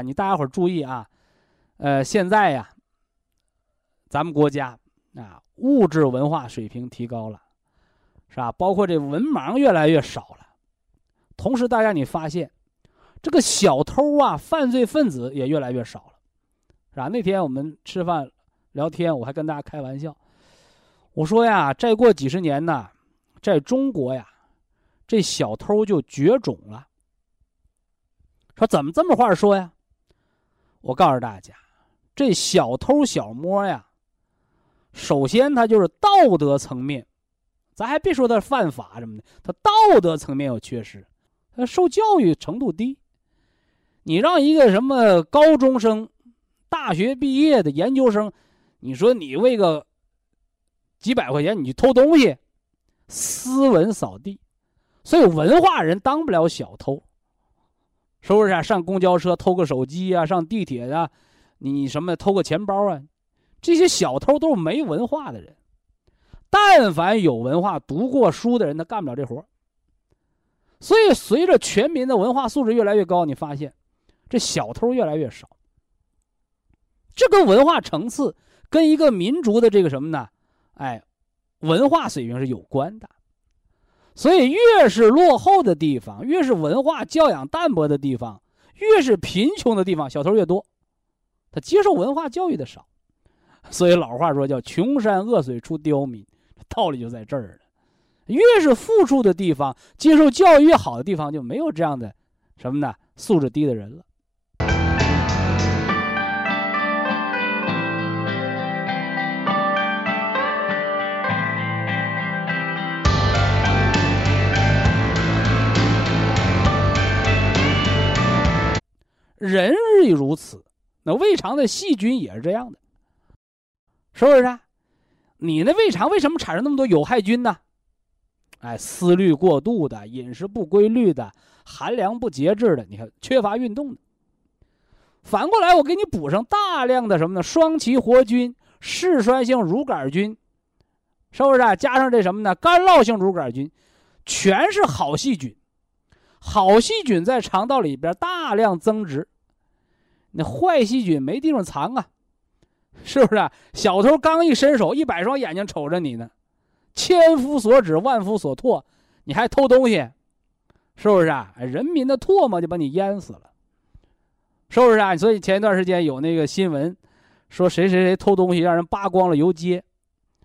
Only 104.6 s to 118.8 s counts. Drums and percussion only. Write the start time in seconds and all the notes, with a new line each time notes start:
104.69 kick, closed hi-hat
104.99 snare, closed hi-hat
105.29 closed hi-hat
105.59 closed hi-hat
113.05 kick, crash
113.35 ride
113.65 ride
113.94 snare, ride
114.25 ride
114.55 ride
114.85 kick, ride
115.16 ride
115.45 ride
115.75 snare, ride
116.06 ride
116.36 ride
116.65 kick, ride
116.95 ride
117.24 ride
117.55 snare, ride
117.85 ride
118.15 ride
118.45 kick, ride
118.75 ride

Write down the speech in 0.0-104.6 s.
你大家伙注意啊，呃，现在呀，咱们国家啊，物质文化水平提高了，是吧？包括这文盲越来越少了，同时大家你发现，这个小偷啊，犯罪分子也越来越少了，是吧？那天我们吃饭聊天，我还跟大家开玩笑，我说呀，再过几十年呢，在中国呀，这小偷就绝种了。说怎么这么话说呀？我告诉大家，这小偷小摸呀，首先他就是道德层面，咱还别说他犯法什么的，他道德层面有缺失，他受教育程度低。你让一个什么高中生、大学毕业的研究生，你说你为个几百块钱你去偷东西，斯文扫地，所以文化人当不了小偷。是不是啊？上公交车偷个手机啊？上地铁啊？你什么偷个钱包啊？这些小偷都是没文化的人。但凡有文化、读过书的人，他干不了这活所以，随着全民的文化素质越来越高，你发现这小偷越来越少。这跟文化层次、跟一个民族的这个什么呢？哎，文化水平是有关的。所以，越是落后的地方，越是文化教养淡薄的地方，越是贫穷的地方，小偷越多。他接受文化教育的少，所以老话说叫“穷山恶水出刁民”，道理就在这儿了。越是富庶的地方，接受教育越好的地方，就没有这样的什么呢？素质低的人了。